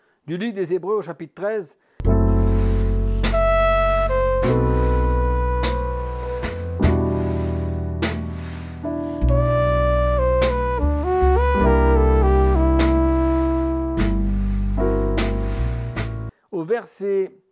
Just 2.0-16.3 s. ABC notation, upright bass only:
X:1
M:4/4
L:1/8
Q:"Swing" 1/4=50
K:Em
V:1 name="Upright bass" clef=bass
F,,,4 B,,,3 =F,, | E,,4 B,,,2- (3B,,, D,, ^C,, | C,,4 G,,,2- (3G,,, _B,,, A,,, |]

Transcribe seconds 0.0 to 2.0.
du livre des Hébreux au chapitre 13,